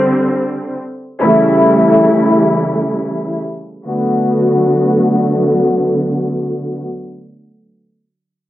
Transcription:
Already playing: D3 G3 C4
1.20 C#3 E3 G3 A3 E4
3.87 D3 F#3 A3 B3 F#4

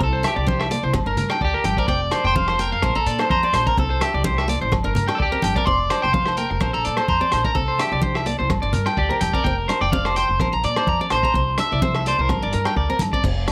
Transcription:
0.00 C2 C4 A4, kick, muted conga
0.13 C5
0.23 D4 E5, cross-stick, closed hi-hat, muted conga, low agogo
0.27 G4
0.36 C2 D5
0.46 C4 C5, kick, high conga
0.60 E5, cross-stick, low agogo
0.71 A#3 D5, closed hi-hat
0.83 C2 C5
0.94 G1 C4, kick, cross-stick, muted conga, high conga, low agogo
1.06 G1 D4 A#4
1.17 G2 A#4, closed hi-hat, low conga
1.30 D4 G5, cross-stick, low agogo
1.41 D2 G4 D5, kick
1.54 A#4
1.64 G1 G5, closed hi-hat, muted conga, high conga, low agogo
1.77 C4 A#4 D5, kick
1.88 F1 C4 D5 G5, kick, muted conga
2.11 D4 C5, cross-stick, closed hi-hat, muted conga, low agogo
2.24 F1 C5 G5
2.35 C4 F5, kick, high conga
2.48 C5, cross-stick, low agogo
2.59 A#3 A#4 G5, closed hi-hat
2.72 F2 F5
2.82 A#1 C4 C5, kick, cross-stick, muted conga, high conga, low agogo
2.95 A#1 D4 A4 A#5
3.06 A#2 D5, closed hi-hat
3.19 D4 C5, cross-stick, low agogo
3.30 F2 C5 A#5, kick, high conga
3.43 C4 D5
3.53 A#1 C5, cross-stick, closed hi-hat, muted conga, low agogo
3.67 C4 A#4 A#5, kick
3.77 C2 C4 A4, kick, muted conga
3.90 C5
4.01 D4 G4 E5, cross-stick, closed hi-hat, muted conga, low agogo
4.14 C2 D5
4.24 C4 C5, kick, high conga
4.38 E5, cross-stick, low agogo
4.48 A#3 D5, closed hi-hat
4.61 A1 C5
4.72 G1 C4, kick, cross-stick, muted conga, high conga, low agogo
4.84 G1 D4 A#4
4.95 G2 A#4, closed hi-hat, low conga
5.08 D4 G5, cross-stick, low agogo
5.15 A4 D5
5.20 D2 G4, kick
5.32 C4 A#4
5.42 G1 G5, closed hi-hat, muted conga, high conga, low agogo
5.56 C4 A#4 D5, kick
5.66 F1 C4 D5 C6, kick, muted conga
5.90 D4 C5, cross-stick, closed hi-hat, muted conga, low agogo
6.02 F1 C5 G5
6.13 C4 F5, kick, high conga
6.26 C5, cross-stick, low agogo
6.37 A#3 A#4 G5, closed hi-hat
6.50 F1, muted clean electric guitar stroke
6.61 A#1 C4 C5, kick, cross-stick, muted conga, high conga, low agogo
6.73 A#1 D4 A4 A#5
6.85 A#2 D5, closed hi-hat
6.97 C5, muted steel-string acoustic guitar stroke, cross-stick, low agogo
7.08 F2 C5 A#5, kick, high conga
7.21 C4 D5
7.31 A#1 C5, cross-stick, closed hi-hat, muted conga, low agogo
7.45 D4 A#4 A#5, kick
7.55 C2 C4 A4, kick, muted conga
7.68 C5
7.78 D4 G4 E5, cross-stick, closed hi-hat, muted conga, low agogo
7.92 C2 D5
8.02 D4 C5, kick, high conga
8.15 E5, cross-stick, low agogo
8.26 A#3 D5, closed hi-hat
8.39 C2 C5
8.50 G1 C4, kick, cross-stick, muted conga, high conga, low agogo
8.62 G1 D4 D5
8.73 G2 A#4, closed hi-hat, low conga
8.86 G5, muted steel-string acoustic guitar stroke, cross-stick, low agogo
8.97 D2 G4 D5, kick
9.09 C4 A#4
9.21 E1 G5, closed hi-hat, muted conga, high conga, low agogo
9.33 C4 A#4 D5, kick
9.44 F1 C4 G5, kick, muted conga
9.68 D4 C5, cross-stick, closed hi-hat, muted conga, low agogo
9.81 F1 D5 G5
9.92 C4 F5, kick, high conga
10.05 C5, cross-stick, low agogo
10.16 F4 C5 G5, closed hi-hat
10.29 F1
10.40 A#1 C4 A#4 C5, kick, cross-stick, muted conga, high conga, low agogo
10.53 A#1 D4 A#5
10.64 A#2 D5, closed hi-hat
10.76 D4 C5, cross-stick, low agogo
10.87 F2 A#5, kick, high conga
11.01 C4 D5
11.10 A#1 C5, cross-stick, closed hi-hat, muted conga, low agogo
11.23 C4 A#5, kick
11.34 C2 C4, kick, muted conga
11.58 D4 E5, cross-stick, closed hi-hat, muted conga, low agogo
11.72 C2 D5
11.82 C4 C5, kick, high conga, low conga
11.95 E5, cross-stick, low agogo
12.06 A#3 C5 D5, closed hi-hat
12.19 C2 A#4 C5
12.29 G1 C4, kick, cross-stick, muted conga, high conga, low agogo
12.42 G1 D4 D5
12.53 G2 A#4, closed hi-hat
12.65 D4 G5, cross-stick, low agogo
12.76 D2 D5, kick
12.90 C4 A#4
12.99 G1, closed hi-hat, muted conga, high conga, low agogo
13.13 C4 D5, kick
13.23 F1 C4, kick, crash, muted conga
13.48 D4, cross-stick, closed hi-hat, low agogo

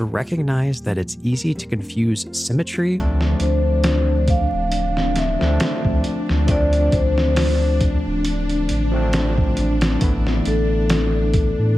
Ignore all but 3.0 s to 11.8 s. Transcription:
Already playing: D2 F3 A3 C4 D4
3.21 snare
3.40 D2 C5, closed hi-hat
3.84 snare, closed hi-hat
4.28 F5, kick, closed hi-hat
4.53 D1
4.72 closed hi-hat
4.97 snare
5.16 E5, snare, closed hi-hat
5.39 D2 F3 A3 C4, snare
5.44 D4
5.60 snare, closed hi-hat
5.85 D2, kick
6.04 closed hi-hat
6.29 D2, snare
6.47 F3 A3 C4 D5, kick, closed hi-hat
6.51 D4
6.73 closed hi-hat
6.92 D2 C5, kick, closed hi-hat
7.18 snare
7.36 snare, open hi-hat
7.81 kick, closed hi-hat
8.06 D1
8.25 closed hi-hat
8.49 closed hi-hat
8.69 A1, closed hi-hat
8.91 F3 A3 C4
8.96 D4
9.13 snare, closed hi-hat
9.38 kick
9.57 A1, closed hi-hat
9.81 snare, closed hi-hat
9.99 A1 E3 A3 B3, kick, closed hi-hat
10.03 E4
10.27 snare
10.45 A1 A4, closed hi-hat
10.89 snare, closed hi-hat
11.34 kick, closed hi-hat
11.59 A2

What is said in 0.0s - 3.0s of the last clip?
recognize that it's easy to confuse symmetry